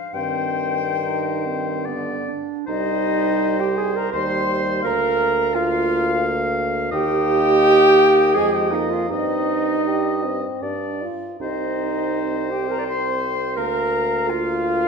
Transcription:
Already playing: flute F5
0.13 bassoon G2, french horn D#3, clarinet C4, oboe C5, flute G5
1.02 clarinet D#4
1.45 clarinet C4
1.86 french horn D3, clarinet B3, oboe D5
2.28 clarinet D4
2.67 bassoon C2, french horn G3, clarinet D#4, oboe C5, flute D#5
3.59 clarinet G4, flute G5
3.76 clarinet G#4, flute G#5
3.96 clarinet A#4, flute A#5
4.12 bassoon D#2, french horn G3, oboe C5, clarinet C5, flute C6
4.82 bassoon D2, french horn A#3, clarinet A#4, oboe F5, flute A#5
5.53 french horn A#3, clarinet F4, flute F5, oboe F5
6.92 bassoon D#2, french horn A#3, clarinet G4, oboe D#5, flute G5
8.35 bassoon F2, french horn G#3, clarinet G#4, oboe D#5, flute G#5
8.53 clarinet G4, flute G5
8.71 french horn A#3, clarinet D#4, flute D#5
8.90 clarinet F4, flute F5
9.09 bassoon G2, french horn C4, clarinet D#4, oboe D#5, flute D#5
9.85 french horn G4
10.24 french horn C4
10.62 bassoon G2, french horn D4, oboe D5
11.02 french horn F4
11.40 bassoon C2, french horn C4, clarinet D#4, oboe C5, flute D#5
12.51 clarinet G4, flute G5
12.69 clarinet A#4, flute A#5
12.78 clarinet D5
12.85 clarinet C5, flute C6
13.56 bassoon D2, french horn A#3, clarinet A#4, oboe F5, flute A#5
14.28 clarinet F4, flute F5

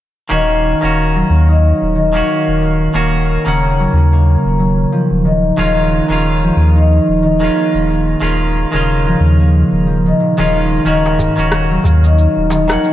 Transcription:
0.29 sub bass D#1, clean electric guitar D#3 A#3 C#4 F#4, harp D#3
0.81 sub bass D#1, clean electric guitar D#3 A#3 C#4, harp C#4
0.85 clean electric guitar F#4
1.16 harp F#3
1.30 sub bass D#2
1.48 harp D#4
1.82 sub bass D#1
1.95 harp D#3
2.13 clean electric guitar D#3 A#3 C#4 F#4
2.28 harp A#3
2.47 sub bass D#1
2.61 harp A#3
2.94 sub bass D#1, clean electric guitar D#3 A#3 C#4 F#4, harp A#3
3.44 sub bass D#1, harp C#3, clean electric guitar D#3 A#3 C#4 F#5
3.79 harp F#3
3.93 sub bass D#2
4.12 harp A#3
4.45 sub bass D#1
4.59 harp F#3
4.92 harp F3
5.11 sub bass D#1
5.25 harp D#3
5.57 sub bass D#1, clean electric guitar D#3 G#3 C#4 F4, harp D#3
6.08 sub bass D#1, clean electric guitar D#3 G#3 C#4 F4, harp C#4
6.43 harp F3
6.56 sub bass D#2
6.76 harp D#4
7.08 sub bass D#1
7.23 harp D#3
7.40 clean electric guitar D#3 G#3 C#4 F4
7.56 harp A#3
7.74 sub bass D#1
7.89 harp A#3
8.21 sub bass D#1, clean electric guitar D#3 G#3 C#4 F4, harp A#3
8.72 sub bass D#1, harp C#3, clean electric guitar D#3 G#3 C#4
8.76 clean electric guitar F4
9.07 harp F3
9.20 sub bass D#2
9.40 harp A#3
9.72 sub bass D#1
9.87 harp F3
10.06 harp D#3
10.20 harp A#2
10.38 sub bass D#1, clean electric guitar D#3 G#3 C#4 F4, harp D#3
10.53 harp G#3
10.85 sub bass D#1, clean electric guitar D#3 A#3 C#4 F#4, harp D#3, shaker
11.06 darbuka tek
11.19 darbuka ka, darbuka dum, shaker
11.36 sub bass D#1, clean electric guitar D#3 A#3 C#4 F#4, harp C#4, shaker
11.52 cross-stick, shaker
11.71 harp F#3
11.84 sub bass D#2, darbuka dum, shaker
12.04 harp D#4, shaker
12.18 shaker
12.37 sub bass D#1
12.50 harp D#3, darbuka tek, shaker
12.68 clean electric guitar D#3 A#3 C#4, harp F3, cross-stick, darbuka tek, shaker
12.72 clean electric guitar F#5
12.84 harp A#3, shaker

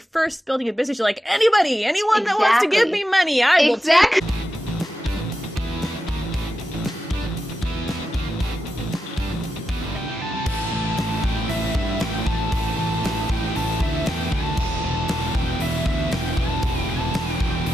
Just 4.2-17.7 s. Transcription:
4.27 picked electric bass A1, distorted electric guitar A2 E3, kick, open hi-hat
4.41 muted distorted electric guitar stroke, muted picked electric bass stroke
4.53 muted distorted electric guitar stroke, muted picked electric bass stroke, open hi-hat
4.67 picked electric bass A1, distorted electric guitar A2 E3
4.79 muted distorted electric guitar stroke, muted picked electric bass stroke, snare, open hi-hat
5.04 picked electric bass G2, distorted electric guitar G3 D4, kick, open hi-hat
5.17 picked electric bass A1, distorted electric guitar A2 E3
5.30 muted distorted electric guitar stroke, muted picked electric bass stroke, open hi-hat
5.44 muted picked electric bass stroke, muted distorted electric guitar stroke
5.57 picked electric bass E2, distorted electric guitar E3 B3 E4, kick, open hi-hat
5.82 snare, open hi-hat
5.95 muted picked electric bass stroke, muted distorted electric guitar stroke
6.07 picked electric bass D#2, distorted electric guitar D#3 A#3, kick, open hi-hat
6.19 picked electric bass A1, distorted electric guitar A2 E3
6.32 picked electric bass A1, distorted electric guitar A2 E3, kick, open hi-hat
6.46 muted distorted electric guitar stroke, muted picked electric bass stroke
6.59 muted distorted electric guitar stroke, muted picked electric bass stroke, open hi-hat
6.72 picked electric bass A1, distorted electric guitar A2 E3
6.85 muted picked electric bass stroke, muted distorted electric guitar stroke, snare, open hi-hat
7.10 picked electric bass G2, distorted electric guitar G3 D4, kick, open hi-hat
7.23 picked electric bass A1, distorted electric guitar A2 E3
7.35 muted picked electric bass stroke, muted distorted electric guitar stroke, open hi-hat
7.49 muted picked electric bass stroke, muted distorted electric guitar stroke
7.62 picked electric bass E2, distorted electric guitar E3 B3 E4, kick, open hi-hat
7.88 snare, open hi-hat
8.00 muted distorted electric guitar stroke, muted picked electric bass stroke
8.13 picked electric bass D#2, distorted electric guitar D#3 A#3, kick, open hi-hat
8.26 picked electric bass A1, distorted electric guitar A2 E3
8.39 picked electric bass A1, distorted electric guitar A2 E3, kick, open hi-hat
8.50 muted picked electric bass stroke, muted distorted electric guitar stroke
8.64 muted picked electric bass stroke, muted distorted electric guitar stroke, open hi-hat
8.77 picked electric bass A1, distorted electric guitar A2 E3
8.89 muted picked electric bass stroke, muted distorted electric guitar stroke, open hi-hat
8.94 snare
9.17 picked electric bass G2, distorted electric guitar G3 D4, kick, open hi-hat
9.29 picked electric bass A1, distorted electric guitar A2 E3
9.43 muted picked electric bass stroke, muted distorted electric guitar stroke, open hi-hat
9.57 muted picked electric bass stroke, muted distorted electric guitar stroke
9.68 picked electric bass E2, distorted electric guitar E3 B3, kick, open hi-hat
9.81 picked electric bass G1, distorted electric guitar G2 D3 G3
9.96 lead electric guitar G5
10.08 distorted electric guitar A2 E3
10.21 distorted electric guitar G2 D3, lead electric guitar A5
10.33 distorted electric guitar C3 G3
10.45 picked electric bass A1, distorted electric guitar A2 E3 A3, kick, crash
10.71 picked electric bass A1, distorted electric guitar A2 E3 A3, lead electric guitar A5
10.97 picked electric bass A1, distorted electric guitar A2 E3 A3, snare, open hi-hat
11.23 picked electric bass A1, distorted electric guitar A2 E3 A3, lead electric guitar G5, kick
11.48 picked electric bass A1, distorted electric guitar A2 E3 A3, lead electric guitar E5, open hi-hat
11.74 picked electric bass G2, distorted electric guitar A2 E3 A3, lead electric guitar E5, kick
11.99 picked electric bass A1, distorted electric guitar A2 E3 A3, lead electric guitar G5, snare, open hi-hat
12.25 picked electric bass A1, distorted electric guitar A2 E3 A3, lead electric guitar A5, kick
12.30 distorted electric guitar A2
12.50 picked electric bass A1, distorted electric guitar A2 E3 A3, kick, open hi-hat
12.56 distorted electric guitar A3
12.77 picked electric bass A1, distorted electric guitar A2 E3 A3, lead electric guitar A5
13.02 picked electric bass A1, distorted electric guitar A2 E3 A3, snare, open hi-hat
13.28 picked electric bass A1, distorted electric guitar A2 E3 A3, lead electric guitar G5, kick
13.53 picked electric bass A1, distorted electric guitar A2 E3 A3, lead electric guitar A5, open hi-hat
13.80 picked electric bass D2, distorted electric guitar A2 E3 A3, lead electric guitar E5, kick
14.05 picked electric bass E2, distorted electric guitar A2 E3 A3, lead electric guitar G5, snare, open hi-hat
14.31 picked electric bass D2, distorted electric guitar A2 E3 A3, lead electric guitar A5, kick
14.57 picked electric bass E1, distorted electric guitar E2 B2 E3, kick, crash
14.83 picked electric bass E1, distorted electric guitar E2 B2 E3, lead electric guitar A5
15.08 picked electric bass E1, distorted electric guitar E2 B2 E3, snare, open hi-hat
15.34 picked electric bass E1, distorted electric guitar E2 B2 E3, lead electric guitar G5, kick
15.60 picked electric bass E1, distorted electric guitar E2 B2 E3, lead electric guitar E5, open hi-hat
15.85 picked electric bass D2, distorted electric guitar E2 B2 E3, lead electric guitar E5, kick
16.11 picked electric bass E1, distorted electric guitar E2 B2 E3, lead electric guitar G5, snare, open hi-hat
16.36 picked electric bass E1, distorted electric guitar E2 B2 E3, lead electric guitar A5, kick
16.40 distorted electric guitar E2
16.62 picked electric bass E1, distorted electric guitar E2 B2 E3, kick, open hi-hat
16.89 picked electric bass E1, distorted electric guitar E2 B2 E3, lead electric guitar A5
17.14 picked electric bass E1, distorted electric guitar E2 B2 E3, snare, open hi-hat
17.40 picked electric bass E1, distorted electric guitar E2 B2 E3, lead electric guitar G5, kick
17.65 picked electric bass E1, distorted electric guitar E2 B2 E3, open hi-hat

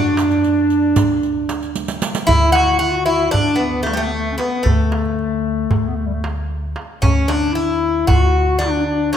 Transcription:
Already playing: upright bass F#2, bouzouki D4, clarinet D4
0.17 riq, darbuka tek
0.31 riq
0.44 riq, darbuka ka
0.70 riq
0.96 upright bass D2, riq, darbuka dum
1.23 riq, darbuka ka
1.49 riq, darbuka tek
1.63 riq
1.75 riq, darbuka ka
1.88 riq
2.02 riq, darbuka tek
2.15 riq
2.27 upright bass D2, bouzouki E4, clarinet E4, darbuka dum
2.52 bouzouki F#4, darbuka tek
2.69 darbuka ka
2.79 clarinet F4, bouzouki F#4, darbuka ka
2.96 clarinet F#4
3.06 bouzouki E4
3.31 upright bass D2, bouzouki D4, clarinet D4, darbuka dum
3.56 bouzouki B3
3.60 clarinet B3
3.83 bouzouki A3, clarinet A3, darbuka tek
3.91 clarinet G3 A3, bouzouki G3
3.97 bouzouki A3
4.01 clarinet A3
4.07 clarinet B3
4.13 clarinet A3
4.33 clarinet C#4
4.37 clarinet B3, bouzouki B3, darbuka tek
4.63 upright bass D2, bouzouki A3, clarinet A3, darbuka dum
4.92 darbuka tek
5.06 darbuka ka
5.19 darbuka ka
5.71 upright bass D2, darbuka dum
5.88 clarinet B3
5.96 clarinet A3
6.07 clarinet G3
6.14 clarinet A3
6.24 darbuka tek
6.76 darbuka tek
7.02 upright bass D2, bouzouki C#4, clarinet C#4, darbuka dum
7.28 bouzouki D4, clarinet D4, darbuka tek
7.43 darbuka ka
7.53 clarinet E4, bouzouki E4, darbuka ka
8.07 upright bass D2, clarinet F4, bouzouki F#4, darbuka dum
8.22 clarinet F#4
8.59 bouzouki D4, clarinet D4, darbuka tek
8.86 clarinet D4
9.13 bouzouki C#4

